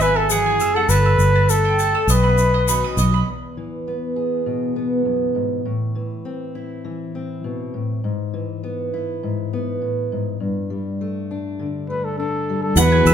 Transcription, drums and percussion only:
0.00 shaker medium
0.30 shaker medium
0.60 shaker medium
0.89 shaker medium
1.19 shaker medium
1.49 shaker medium
1.79 shaker medium
2.09 shaker loud
2.38 shaker medium
2.68 shaker loud
2.98 shaker medium
12.77 shaker loud
13.06 shaker medium

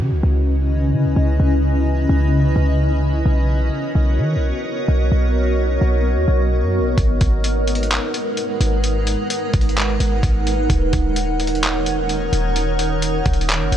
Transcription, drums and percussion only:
6.98 kick loud
6.98 closed hi-hat medium
7.21 kick medium
7.21 closed hi-hat medium
7.44 closed hi-hat medium
7.67 closed hi-hat medium
7.75 closed hi-hat soft
7.83 closed hi-hat soft
7.91 clap loud
7.91 closed hi-hat medium
8.14 closed hi-hat medium
8.37 closed hi-hat medium
8.61 closed hi-hat medium
8.84 closed hi-hat medium
9.07 closed hi-hat medium
9.30 closed hi-hat medium
9.54 kick loud
9.54 closed hi-hat medium
9.61 closed hi-hat soft
9.69 closed hi-hat soft
9.77 clap loud
9.77 closed hi-hat medium
10.00 closed hi-hat medium
10.23 kick medium
10.23 closed hi-hat medium
10.47 closed hi-hat medium
10.70 kick loud
10.70 closed hi-hat medium
10.93 kick medium
10.93 closed hi-hat medium
11.16 closed hi-hat medium
11.40 closed hi-hat medium
11.47 closed hi-hat soft
11.55 closed hi-hat soft
11.63 clap loud
11.63 closed hi-hat medium
11.86 closed hi-hat medium
12.09 closed hi-hat medium
12.33 closed hi-hat medium
12.56 closed hi-hat medium
12.79 closed hi-hat medium
13.02 closed hi-hat medium
13.26 kick loud
13.26 closed hi-hat medium
13.33 closed hi-hat soft
13.41 closed hi-hat medium
13.49 clap loud
13.49 closed hi-hat medium
13.72 closed hi-hat medium

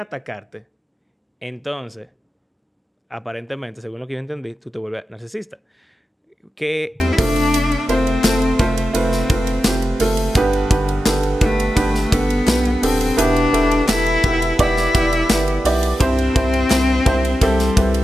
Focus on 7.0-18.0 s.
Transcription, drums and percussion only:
7.01 ride soft
7.18 kick loud
7.18 open hi-hat medium
7.18 ride medium
7.36 ride soft
7.54 hi-hat pedal medium
7.54 ride medium
7.72 ride soft
7.89 ride medium
8.07 ride soft
8.24 snare loud
8.24 clap medium
8.24 ride medium
8.42 ride soft
8.59 kick medium
8.59 ride medium
8.77 ride soft
8.95 ride medium
9.12 snare soft
9.30 kick loud
9.30 ride medium
9.47 ride soft
9.64 snare loud
9.64 clap medium
9.64 ride medium
9.82 ride soft
10.00 open hi-hat medium
10.00 ride medium
10.17 ride soft
10.35 kick loud
10.35 hi-hat pedal medium
10.35 ride medium
10.53 ride soft
10.71 kick medium
10.71 ride medium
10.89 ride soft
11.06 snare loud
11.06 clap medium
11.06 ride medium
11.23 ride soft
11.41 kick medium
11.41 ride medium
11.60 ride soft
11.77 kick medium
11.77 ride medium
11.95 snare soft
12.12 kick medium
12.12 ride medium
12.30 ride soft
12.47 snare loud
12.47 clap medium
12.47 ride medium
12.65 ride soft
12.83 open hi-hat medium
12.83 ride medium
13.01 ride soft
13.18 hi-hat pedal medium
13.18 ride medium
13.36 ride soft
13.54 ride medium
13.71 ride soft
13.88 snare loud
13.88 clap medium
13.88 ride medium
14.06 ride soft
14.24 kick medium
14.24 ride medium
14.42 ride medium
14.59 kick medium
14.59 ride medium
14.77 snare soft
14.95 kick medium
14.95 ride medium
15.13 ride soft
15.29 snare loud
15.29 clap medium
15.29 ride medium
15.48 ride soft
15.65 open hi-hat medium
15.65 ride medium
15.83 ride soft
16.01 kick loud
16.01 hi-hat pedal medium
16.01 ride medium
16.19 ride soft
16.36 kick loud
16.36 ride medium
16.54 ride soft
16.70 snare loud
16.70 clap medium
16.70 ride medium
17.06 kick medium
17.06 ride medium
17.25 ride soft
17.41 kick medium
17.41 ride medium
17.59 snare soft
17.59 ride soft
17.77 kick loud
17.77 ride medium
17.94 ride soft

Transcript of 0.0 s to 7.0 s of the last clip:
atacarte, entonces, aparentemente, según lo que yo entendí, tú te vuelves narcisista. Que